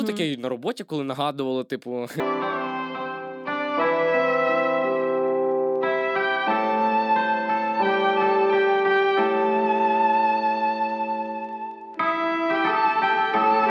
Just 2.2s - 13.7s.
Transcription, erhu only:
2.20 2.44 D5 medium
2.43 3.12 C5 medium
3.47 3.81 D5 medium
3.79 5.15 E5 medium
5.83 6.17 E5 medium
6.16 6.49 G5 medium
6.47 7.47 A5 medium
7.48 7.84 A5 medium
7.82 8.19 G5 medium
8.17 8.51 A5 medium
8.50 8.84 G5 medium
8.87 9.20 G5 medium
9.19 11.65 A5 medium
12.03 12.56 E5 medium
12.55 12.71 G5 medium
12.70 13.05 A5 loud
13.03 13.36 G5 medium
13.38 13.70 A5 medium

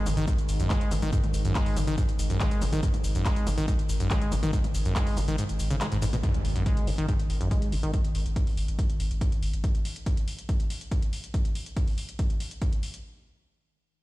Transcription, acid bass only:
0.06 0.10 A2 medium
0.17 0.26 D#3 loud
0.27 0.34 G#2 medium
0.60 0.68 F#2 medium
0.70 0.93 G#3 medium
0.91 0.95 A2 medium
1.02 1.11 D#3 loud
1.13 1.19 G#2 medium
1.45 1.53 F#2 medium
1.55 1.78 G#3 medium
1.77 1.80 A2 medium
1.87 1.96 D#3 loud
1.98 2.04 G#2 medium
2.30 2.39 F#2 medium
2.40 2.63 G#3 medium
2.62 2.65 A2 medium
2.73 2.81 D#3 loud
2.83 2.89 G#2 medium
3.15 3.24 F#2 medium
3.26 3.48 G#3 medium
3.47 3.50 A2 medium
3.58 3.66 D#3 loud
3.68 3.74 G#2 medium
4.00 4.09 F#2 medium
4.11 4.33 G#3 medium
4.32 4.35 A2 medium
4.43 4.51 D#3 loud
4.53 4.59 G#2 medium
4.85 4.94 F#2 medium
4.96 5.19 G#3 medium
5.17 5.21 A2 medium
5.28 5.36 D#3 loud
5.38 5.44 G#2 medium
5.71 5.76 C#3 loud
5.81 5.87 G#3 medium
5.92 5.97 G#2 medium
6.02 6.06 G#2 loud
6.13 6.16 B2 loud
6.24 6.29 G#2 medium
6.56 6.64 F#2 medium
6.66 6.89 G#3 medium
6.87 6.91 A2 medium
6.98 7.07 D#3 loud
7.09 7.14 G#2 medium
7.41 7.49 F#2 medium
7.51 7.74 G#3 medium
7.72 7.76 A2 medium
7.83 7.92 D#3 loud

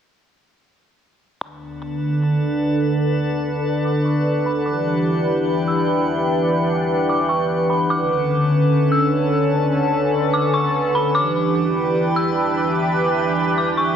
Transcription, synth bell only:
1.41 2.39 D6 loud
2.43 3.00 E6 medium
3.85 4.04 D6 medium
4.05 4.43 C#6 medium
4.46 4.65 B5 medium
4.66 5.63 D6 loud
5.68 6.25 E6 medium
7.09 7.29 D6 medium
7.29 7.67 C#6 medium
7.70 7.89 B5 medium
7.90 8.88 D6 loud
8.92 9.49 E6 medium
10.34 10.53 D6 loud
10.54 10.92 C#6 medium
10.95 11.14 B5 medium
11.15 12.12 D6 loud
12.16 12.73 E6 medium
13.58 13.77 D6 medium
13.77 13.96 C#6 medium

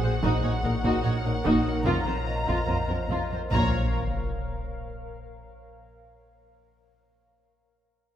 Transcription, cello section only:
0.03 0.11 A#2 medium
0.22 0.30 A#2 medium
0.42 0.50 A#2 medium
0.64 0.71 A#2 medium
0.84 0.92 A#2 medium
1.05 1.12 A#2 medium
1.25 1.33 A#2 medium
1.45 1.53 A#2 loud
1.85 1.93 F2 loud
2.06 2.14 F2 medium
2.47 2.55 F2 medium
2.69 2.77 F2 medium
2.88 2.96 F2 medium
3.09 3.17 F2 medium
3.31 3.39 F2 medium
3.53 3.98 A#2 medium

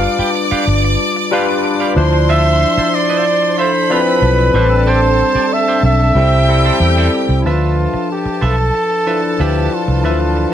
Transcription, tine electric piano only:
0.00 0.41 G3 medium
0.00 0.41 D4 medium
0.00 0.41 F4 medium
0.00 0.42 B4 medium
1.31 1.96 G3 medium
1.31 1.95 D4 medium
1.31 1.97 F4 medium
1.31 1.97 B4 loud
1.96 2.99 F3 medium
1.96 3.00 D4 medium
1.96 3.00 E4 medium
1.96 3.00 C5 loud
3.89 4.54 F3 medium
3.89 4.53 C4 medium
3.89 4.54 D4 medium
3.89 4.55 E4 medium
4.54 5.58 G3 medium
4.54 5.58 C4 medium
4.54 5.58 D4 medium
4.54 5.58 A4 medium
6.16 6.42 G3 medium
6.16 6.42 C4 medium
6.16 6.42 E4 medium
6.16 6.42 A4 medium
6.48 7.20 G3 medium
6.48 7.20 C4 medium
6.48 7.20 E4 medium
6.48 7.21 A4 medium
7.45 8.41 F3 medium
7.45 8.41 D4 medium
7.45 8.41 B4 medium
7.45 8.41 E5 medium
9.06 9.30 F3 medium
9.06 9.30 D4 medium
9.06 9.31 E4 medium
9.06 9.31 B4 medium
9.38 9.87 F3 medium
9.38 9.87 D4 medium
9.38 9.87 E4 medium
9.38 9.87 B4 medium
10.03 10.10 E3 medium
10.03 10.53 D4 medium
10.03 10.53 B4 medium
10.03 10.53 E5 medium
10.09 10.53 F3 medium

